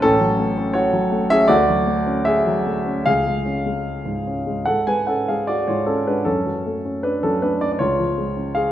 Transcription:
grand piano
0.02 A1 C#4 A4
0.21 F#3
0.39 A3
0.57 C#4
0.73 F#4 C#5
0.93 F#3
1.12 A3
1.30 C#4 G#4 E5
1.48 D2 F#4 D5
1.69 F#3
1.87 A3
2.06 C#4
2.25 G#4 E5
2.46 F#3
2.66 A3
2.86 C#4
3.06 C#2 G#4 F5
3.26 G#3
3.46 C#4
3.66 G#3
4.05 G#2
4.27 C#4
4.46 G#3
4.66 G#2 A4 F#5
4.87 G#3 B4 G#5
5.07 C#4 A4 F#5
5.28 G#3 G#4 F5
5.47 F#4 D5
5.68 G#2 F4 C#5
5.86 C#4 A4
6.07 G#3 D4 B4
6.25 F#2 C#4 A4
6.46 F#3
6.66 A3
6.85 C#4
7.03 D4 B4
7.23 F#3 C#4 A4
7.42 A3 D4 B4
7.61 C#4 D5
7.72 D5
7.79 C#2 F4 C#5
7.99 F3
8.18 G#3
8.37 C#4
8.55 G#4 F5

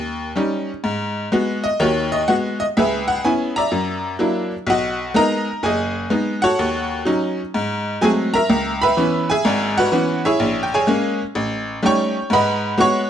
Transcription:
honky-tonk piano
Already playing: D#2
0.36 G3 C#4 D#4
0.84 G#2
1.32 G#3 B3 F#4
1.64 D#5
1.80 D#2 D#3 F#4 C#5
2.12 D#5
2.28 G#3 B3 F#4 F#5
2.60 D#5
2.77 C#2 G#4 B4 E5
3.08 F#5
3.24 B3 C#4 E4 G#5
3.56 D5 E5 A#5
3.71 F#2
4.19 F#3 A#3 D4 E4
4.67 B1 F#4 D#5 F#5
5.14 G#3 B3 D#4 A#4 D#5 A#5
5.63 F#1 G#4 D#5 G#5
6.10 G#3 B3 D#4
6.42 F#4 A4 C#5 F#5
6.59 D#2
7.05 F#3 C#4 D#4
7.54 G#2
8.01 F#3 G#3 A3 C4 G#4 G#5
8.34 A#4 E5 A#5
8.49 C#2
8.82 B4 E5 B5
8.97 E3 B3 C#4
9.30 G#4 E5 G#5
9.45 G#1 G#2
9.78 F#4 B4 F#5
9.92 E3 B3 C#4
10.25 E4 G#4 C#5 E5
10.40 A#1
10.63 G5
10.74 G#4 C#5 G#5
10.87 G#3 A#3 C#4
11.35 A1
11.83 G3 A3 C#4 D#4 C#5 G5 C#6
12.30 G#2 B4 D#5 F#5 B5
12.78 G#3 B3 F#4 C#5 F#5 C#6

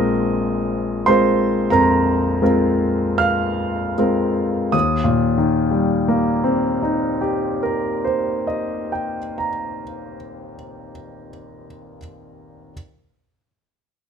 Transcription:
grand piano
Already playing: A#1 G#3 C4 F4 A#4 D#5 D#6
1.06 G#3 C4 F4 A#4 C5 C6
1.70 F2 A#4 A#5
2.42 G#3 C4 F4 A#4
3.18 F5 F6
3.98 G#3 C4 F4 A#4
4.72 D#2 D#6
5.04 A#2
5.38 D#3
5.71 G3
6.08 A#3
6.44 C4
6.82 D#4
7.21 G4
7.63 A#4
8.04 C5
8.47 D#5
8.92 G5
9.38 A#5

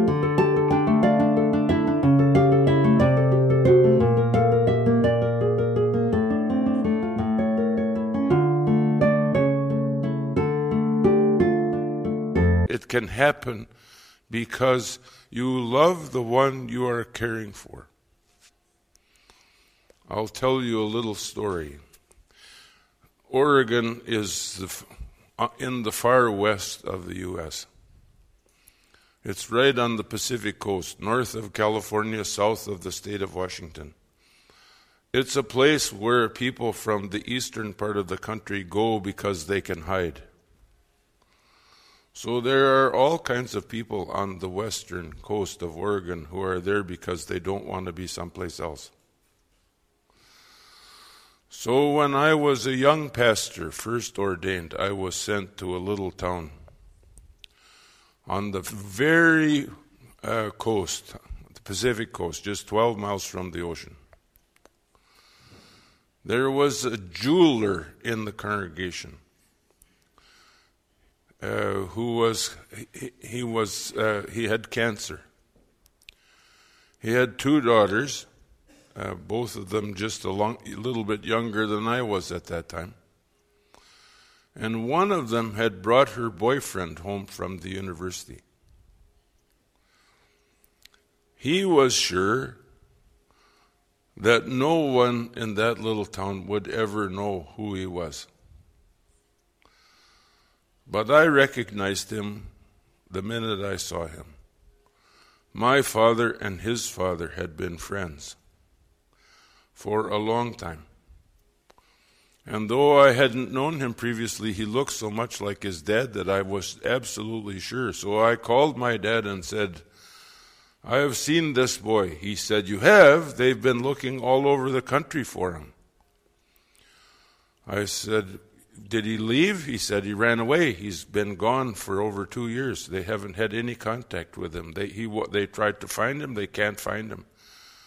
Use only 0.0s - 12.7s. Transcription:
nylon-string guitar
0.08 D3
0.23 A4
0.38 G4 A5
0.56 A4
0.70 D4 G5
0.87 A3
1.03 D5 F5
1.20 D4
1.37 A4
1.53 D4
1.69 E4 E5
1.87 D4
2.03 C#3
2.19 A4
2.35 G4 F5
2.52 A4
2.67 E4 E5
2.84 A3
3.00 C3 D5
3.17 A4
3.32 G4
3.50 A4
3.65 F#4 C5
3.84 A3
4.00 A#2
4.17 A#4
4.34 A4 F5
4.52 A#4
4.67 G4 E5
4.86 A#3
5.04 A#2 D5
5.22 A#4
5.41 G#4
5.58 A#4
5.76 G#4
5.94 A#3
6.12 A2 A4
6.30 D4
6.50 C4
6.66 D4
6.84 A3
7.03 F4
7.18 A2
7.39 C#5
7.57 A#4
7.77 C#5
7.95 E4
8.14 C#4
8.30 D3 F4
8.67 A3
9.01 A3 D4 D5
9.35 C#3 C#5
9.70 A3
10.03 A3 E4
10.36 D3 A4
10.71 A3
11.04 D4 G4
11.40 A3 F4
11.73 D4
12.05 A3
12.35 F2 A4

